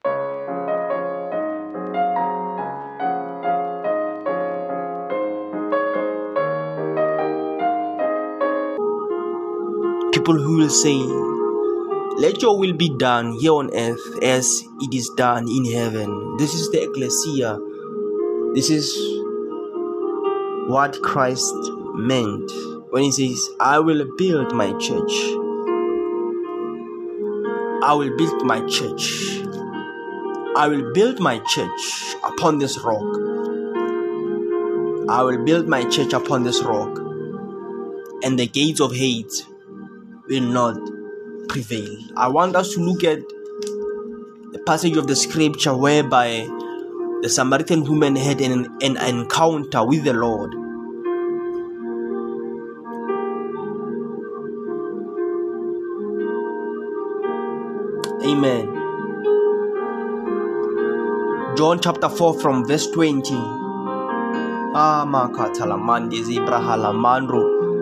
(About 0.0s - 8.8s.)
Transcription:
\new Staff \with { instrumentName = "Grand piano" } { \time 3/4 \key des \major \tempo 4 = 144 << { des''4. ees''8 des''4 | ees''4. f''8 bes''4 | aes''4 ges''4 f''4 | ees''4 des''4. r8 |
c''4. des''8 c''4 | des''4. ees''8 g''4 | f''4 ees''4 des''4 | } \\ { des,4 <f des' aes'>4 <f des' aes'>4 | aes,4 <ges c' aes'>4 <ges c' aes'>4 | des,4 <f des' aes'>4 <f des' aes'>4 | aes,4 <f des' aes'>4 <f des' aes'>4 |
aes,4 <aes ees' aes'>4 <aes ees' aes'>4 | ees,4 <bes ees' g'>4 <bes ees' g'>4 | aes,4 <c' ees' aes'>4 <c' ees' aes'>4 | } >> }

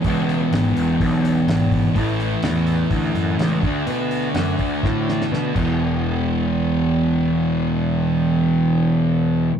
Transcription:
<<
  \new Staff \with { instrumentName = "Distorted electric guitar" } { \clef bass \time 4/4 \key d \lydian \tempo 4 = 125 <e, b, e>1 | <a, e a>2.~ <a, e a>8 <d a d'>8~ | <d a d'>2.~ <d a d'>8 <e, b, e>8~ | <e, b, e>1~ |
<e, b, e>1 | }
  \new Staff \with { instrumentName = "Picked electric bass" } { \clef bass \time 4/4 \key d \lydian cis,4 gis,,8 e,,8 b,,4 gis,,4 | a,,4 e,4 d,8 fis,8 cis,8 d,8 | b,4 fis,8 d,8 a,4 b,8 e,,8~ | e,,1~ |
e,,1 | }
  \new DrumStaff \with { instrumentName = "Drums" } \drummode { \time 4/4 <hho bd>8 hho8 <hho sn>8 hho8 <hho bd>8 hho8 <hho sn>8 <hho bd>8 | <hho bd>8 hho8 <hho sn>8 hho8 <hho bd>8 hho8 <hho sn>8 <hho bd>8 | hho8 hho8 <hho sn>8 <hho bd>8 <bd sn>8 sn16 sn16 sn8 <cymc bd>8 | r4 r4 r4 r4 |
r4 r4 r4 r4 | }
>>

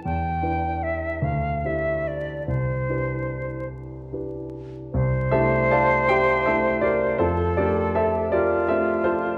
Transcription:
<<
  \new Staff \with { instrumentName = "Flute" } { \time 6/8 \key c \major \tempo 4. = 51 g''4 e''8 f''8 e''8 d''8 | c''4. r4. | c''2. | a'4. f'4. | }
  \new Staff \with { instrumentName = "Grand piano" } { \time 6/8 \key c \major << { r2. | r2. | r8 <a' c'' e''>8 <a' d'' f'' a''>8 <g' c'' e'' g''>8 <a' c'' e''>8 <g' bes' d''>8 | <f' a' c''>8 <g' bes' d''>8 <a' c'' e''>8 <g' bes' d''>8 <a' c'' e''>8 <f' a' c''>8 | } \\ { e,8 <d' e' b'>4 d,8 <d' e' g' c''>4 | c,8 <d' e' g' b'>4. <d' e' g' b'>4 | c,8 <a d' e' g'>4. <a d' e' g'>4 | f,8 <a c' d'>4. <a c' d' g'>4 | } >> }
>>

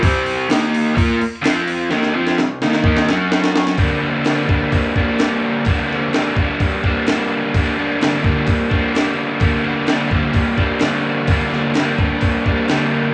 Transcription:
<<
  \new Staff \with { instrumentName = "Overdriven electric guitar" } { \time 4/4 \key g \minor \tempo 4 = 128 <c g c'>4 <ees bes ees'>4 <bes f' bes'>8 r8 <f c' f'>4 | <ees bes ees'>8 <f c' f'>8 <c g>8 <ees bes ees'>8 <ees bes ees'>8 <fis cis' fis'>4. | <g, d g bes d'>8 <g bes d'>8 <g, d g bes d'>8 <g bes d'>4 <g bes d'>8 <d g bes d'>4 | <g, d g bes d'>8 <g bes d'>8 <g, d g bes d'>8 <g bes d'>4 <g bes d'>8 <d g bes d'>4 |
<g, d g bes d'>8 <g bes d'>8 <g, d g bes d'>8 <g bes d'>4 <g bes d'>8 <d g bes d'>4 | <g, d g bes d'>8 <g bes d'>8 <g, d g bes d'>8 <g bes d'>4 <g bes d'>8 <d g bes d'>4 | <g, d g bes d'>8 <g bes d'>8 <g, d g bes d'>8 <g bes d'>4 <g bes d'>8 <d g bes d'>4 | }
  \new DrumStaff \with { instrumentName = "Drums" } \drummode { \time 4/4 <cymc bd>8 cymc8 <cymc sn>8 cymc8 <cymc bd>8 cymc8 <cymc sn>8 cymc8 | sn16 sn8 sn16 sn8 sn16 sn16 bd16 sn16 sn8 sn16 sn16 sn16 sn16 | <hho bd>4 <hho sn>8 bd8 <hho bd>8 bd8 <hho sn>4 | <hho bd>8 sn8 <hho sn>8 bd8 <hho bd>8 bd8 <hho sn>4 |
<hho bd>4 <hho sn>8 bd8 <hho bd>8 bd8 <hho sn>4 | <hho bd>4 <hho sn>8 bd8 <hho bd>8 bd8 <hho sn>4 | <hho bd>8 sn8 <hho sn>8 bd8 <hho bd>8 bd8 <hho sn>4 | }
>>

